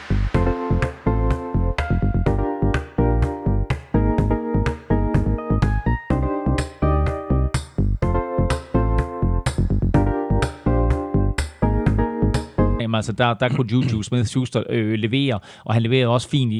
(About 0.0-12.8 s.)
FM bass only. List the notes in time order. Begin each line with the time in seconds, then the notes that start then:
0.10 G1
0.34 F1
0.70 F1
1.07 A1
1.54 F1
1.90 F1
2.02 G1
2.14 F1
2.26 G1
2.62 G1
2.98 A#1
3.46 G1
3.94 G#1
4.18 G#1
4.54 G#1
4.90 G1
5.14 G1
5.26 G#1
5.50 G#1
5.62 G#1
5.86 A#1
6.10 C2
6.46 C2
6.82 D2
7.30 C2
7.78 G1
8.02 F1
8.38 F1
8.74 A1
9.22 F1
9.58 F1
9.70 G1
9.82 F1
9.94 G1
10.30 G1
10.66 A#1
11.14 G1
11.62 G#1
11.86 G#1
12.22 G#1
12.58 G1